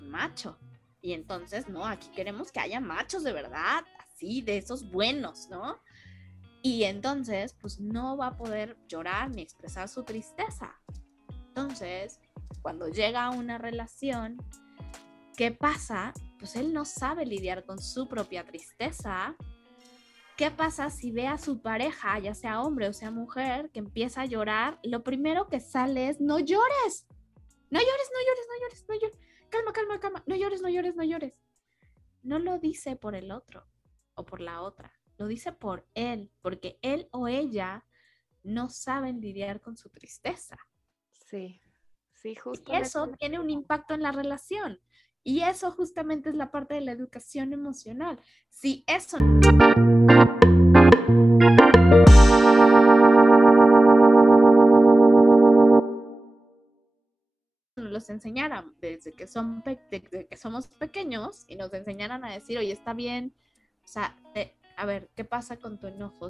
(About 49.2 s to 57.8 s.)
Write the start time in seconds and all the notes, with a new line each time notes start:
Already playing: D2
49.42 G4 A#4, closed hi-hat
49.60 A#3 D4 G4 A#4
49.76 A#2
50.09 C4 D4 F4 A#4
50.42 F2, cross-stick
50.75 C4 D4 F4 G#4
50.92 cross-stick
51.08 A#2
51.40 F4 A#4 G#5
51.57 C4 D4 F4 A#4 G5, cross-stick
51.74 F2 F5, cross-stick
51.91 A#4 D5
52.07 A#3 D4 G4 A#4, kick, crash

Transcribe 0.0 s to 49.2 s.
un macho. Y entonces, no, aquí queremos que haya machos de verdad, así, de esos buenos, ¿no? Y entonces, pues no va a poder llorar ni expresar su tristeza. Entonces, cuando llega a una relación, ¿qué pasa? Pues él no sabe lidiar con su propia tristeza. ¿Qué pasa si ve a su pareja, ya sea hombre o sea mujer, que empieza a llorar? Lo primero que sale es, no llores, no llores, no llores, no llores, no llores, calma, calma, calma, no llores, no llores, no llores. No lo dice por el otro o por la otra lo dice por él, porque él o ella no saben lidiar con su tristeza. Sí, sí. Y eso tiene un impacto en la relación. Y eso justamente es la parte de la educación emocional. Si eso